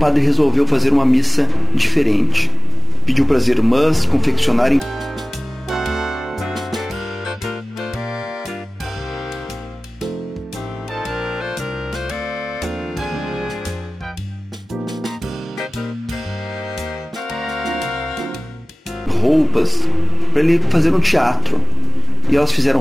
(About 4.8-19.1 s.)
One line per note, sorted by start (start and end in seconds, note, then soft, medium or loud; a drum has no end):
4.80 5.32 A1 medium
4.80 6.87 C3 medium
4.80 5.82 G3 medium
4.80 6.88 A3 medium
4.80 5.34 C4 medium
4.80 5.34 D#4 medium
4.80 5.85 D#4 medium
4.80 5.33 G4 medium
4.80 5.35 A4 medium
4.80 5.34 C5 medium
4.80 5.35 G5 loud
4.80 kick soft
4.80 ride medium
4.99 snare soft
5.17 snare medium
5.33 5.84 C2 loud
5.33 kick soft
5.33 hi-hat pedal medium
5.33 ride medium
5.67 6.68 A3 loud
5.67 6.68 C4 loud
5.67 6.69 D4 loud
5.67 6.68 F#4 loud
5.67 6.69 A4 loud
5.67 6.68 C5 loud
5.67 6.68 F#5 loud
5.67 ride medium
5.85 6.36 D2 medium
5.85 6.88 F#3 medium
5.85 6.88 D4 medium
5.85 kick soft
5.85 ride medium
6.37 6.88 F#2 loud
6.37 6.71 D3 medium
6.37 6.71 A3 medium
6.37 6.71 C4 medium
6.37 6.71 F#4 medium
6.37 hi-hat pedal medium
6.55 snare medium
6.73 6.90 F#3 medium
6.73 6.90 C4 medium
6.73 6.90 D4 medium
6.73 6.90 A4 loud
6.73 snare loud
6.89 7.40 G2 medium
6.89 7.25 G3 medium
6.89 7.24 D4 medium
6.89 7.24 F4 medium
6.89 7.25 A#4 medium
6.89 kick medium
6.89 crash medium
7.25 7.33 A3 medium
7.25 7.32 D4 medium
7.25 7.33 F4 medium
7.25 7.32 C5 medium
7.41 7.92 A2 medium
7.41 7.57 G3 medium
7.41 7.57 D4 medium
7.41 7.57 F4 medium
7.41 7.57 A#4 medium
7.41 kick soft
7.41 hi-hat pedal medium
7.41 ride medium
7.76 7.92 A3 medium
7.76 7.92 D4 medium
7.76 7.92 F4 medium
7.76 7.92 C5 loud
7.76 ride soft
7.93 8.26 A#2 medium
7.93 8.45 A#3 medium
7.93 8.45 F4 loud
7.93 8.45 G4 medium
7.93 8.46 D5 loud
7.93 kick soft
7.93 ride medium
8.27 muted upright bass stroke soft
8.45 8.95 G2 medium
8.45 8.62 G3 medium
8.45 8.62 A#3 medium
8.45 8.62 D4 medium
8.45 8.62 F4 medium
8.45 kick soft
8.45 hi-hat pedal medium
8.45 ride medium
8.80 9.82 D#3 medium
8.80 9.82 A#3 medium
8.80 9.81 C4 medium
8.80 9.46 D#4 medium
8.80 9.81 G4 medium
8.80 9.46 A#4 medium
8.80 9.46 C5 medium
8.80 9.46 G5 medium
8.80 kick medium
8.80 crash medium
8.96 9.47 C2 medium
9.32 ride medium
9.49 9.99 A#1 medium
9.49 kick soft
9.49 hi-hat pedal medium
9.49 ride medium
9.84 ride soft
10.01 10.33 F1 medium
10.01 10.81 F3 medium
10.01 10.81 A3 medium
10.01 10.81 C4 medium
10.01 10.81 D#4 soft
10.01 10.81 A4 medium
10.01 kick soft
10.01 snare soft
10.01 ride medium
10.36 muted upright bass stroke soft
10.36 kick medium
10.52 11.03 A1 medium
10.52 10.86 D#3 medium
10.52 10.86 A3 medium
10.52 10.86 C4 medium
10.52 10.86 G4 medium
10.52 kick soft
10.52 hi-hat pedal medium
10.52 ride medium
10.88 11.05 F3 medium
10.88 11.05 C4 medium
10.88 11.54 D4 loud
10.88 11.05 D#4 medium
10.88 11.05 A4 medium
10.88 11.54 A#4 medium
10.88 11.54 C5 loud
10.88 11.54 A5 loud
10.88 ride soft
11.05 11.55 A#1 medium
11.05 11.41 F3 medium
11.05 11.41 C4 medium
11.05 11.39 D4 medium
11.05 11.40 A#4 loud
11.05 kick soft
11.05 ride medium
11.40 11.57 A3 medium
11.40 11.56 D4 medium
11.40 11.57 F4 medium
11.40 11.57 C5 loud
11.57 12.07 C2 medium
11.57 11.90 F3 medium
11.57 11.90 C4 medium
11.57 11.90 D4 medium
11.57 11.90 A#4 medium
11.57 kick soft
11.57 hi-hat pedal medium
11.57 ride medium
11.92 12.09 A3 medium
11.92 12.09 D4 medium
11.92 12.09 F4 medium
11.92 12.10 C5 loud
11.92 snare medium
11.92 ride soft
12.09 12.60 D2 medium
12.09 12.61 C4 loud
12.09 12.62 F4 loud
12.09 12.61 A4 medium
12.09 12.61 D5 loud
12.09 kick soft
12.09 ride medium
12.61 13.11 D#2 medium
12.61 13.12 F3 medium
12.61 12.97 A3 medium
12.61 13.13 A#3 soft
12.61 12.96 C4 medium
12.61 13.13 C4 soft
12.61 13.13 D4 soft
12.61 12.97 D4 medium
12.61 12.97 F4 medium
12.61 13.14 A4 medium
12.61 kick soft
12.61 hi-hat pedal medium
12.61 ride medium
12.96 14.01 F3 medium
12.96 14.01 C4 medium
12.96 14.01 D4 medium
12.96 13.62 F4 loud
12.96 14.01 G#4 medium
12.96 13.62 C5 medium
12.96 13.62 D5 medium
12.96 13.62 G#5 loud
12.96 kick medium
12.96 crash medium
13.12 13.30 D2 medium
13.12 13.45 F3 medium
13.12 13.45 G#3 medium
13.12 13.45 C4 soft
13.12 13.45 D4 soft
13.12 13.45 G#4 medium
13.30 13.48 C2 medium
13.49 13.64 G#1 medium
13.49 snare soft
13.65 14.16 F2 medium
13.65 kick soft
13.65 snare soft
13.65 hi-hat pedal medium
13.65 ride medium
14.00 14.12 F4 medium
14.00 14.12 B4 medium
14.00 14.12 D#5 medium
14.00 14.12 G5 medium
14.00 kick medium
14.17 14.68 G2 medium
14.17 kick soft
14.17 ride medium
14.52 snare medium
14.69 15.20 A#2 medium
14.69 15.01 F3 medium
14.69 15.01 A#3 soft
14.69 15.01 B3 soft
14.69 15.01 D#4 soft
14.69 15.02 G4 medium
14.69 hi-hat pedal medium
14.87 snare medium
15.04 15.16 G4 medium
15.04 15.15 C5 medium
15.04 15.16 D#5 medium
15.04 15.15 A#5 medium
15.04 snare medium
15.21 15.72 C3 medium
15.21 15.53 D#3 medium
15.21 15.53 G3 medium
15.21 15.53 A#3 medium
15.21 15.53 C4 medium
15.21 15.53 G4 medium
15.21 kick medium
15.21 crash medium
15.56 15.65 A#3 medium
15.56 15.65 D#4 medium
15.56 15.65 G4 medium
15.56 15.65 C5 medium
15.56 snare soft
15.73 16.24 A#2 medium
15.73 15.91 G3 medium
15.73 15.90 C4 medium
15.73 15.91 D#4 medium
15.73 15.91 A#4 medium
15.73 kick soft
15.73 hi-hat pedal medium
15.73 ride medium
16.09 17.10 A#3 medium
16.09 17.10 D#4 medium
16.09 17.10 G4 medium
16.09 17.10 C5 medium
16.09 kick medium
16.09 crash medium
16.25 16.76 G2 medium
16.77 17.10 D#2 medium
16.77 kick soft
16.77 hi-hat pedal medium
16.77 ride medium
17.12 18.70 F5 loud
17.12 muted upright bass stroke soft
17.12 snare medium
17.16 18.70 C4 loud
17.16 18.70 F#4 loud
17.16 18.70 A#4 medium
17.29 17.80 D2 medium
17.29 18.09 F#4 medium
17.29 18.09 C5 medium
17.29 18.09 D5 medium
17.29 18.09 A#5 loud
17.29 kick soft
17.29 ride medium
17.48 snare soft
17.64 17.80 D3 medium
17.64 17.80 F#3 medium
17.64 17.80 A#3 medium
17.64 17.80 C4 medium
17.64 17.80 F4 medium
17.64 snare soft
17.82 18.14 C2 medium
17.82 kick soft
17.82 hi-hat pedal medium
17.82 ride medium
18.17 18.32 D3 medium
18.17 18.32 F#3 medium
18.17 18.32 A#3 medium
18.17 18.33 C4 medium
18.17 18.33 F4 medium
18.17 muted upright bass stroke soft
18.17 snare soft
18.17 ride medium
18.34 18.66 A#1 medium
18.34 kick soft
18.34 ride medium
18.69 muted upright bass stroke soft
18.69 ride soft
18.86 19.06 G#1 medium
18.86 19.06 F#3 medium
18.86 19.06 A#3 medium
18.86 19.06 C4 medium
18.86 19.06 F4 medium
18.86 kick soft
18.86 hi-hat pedal medium
18.86 ride medium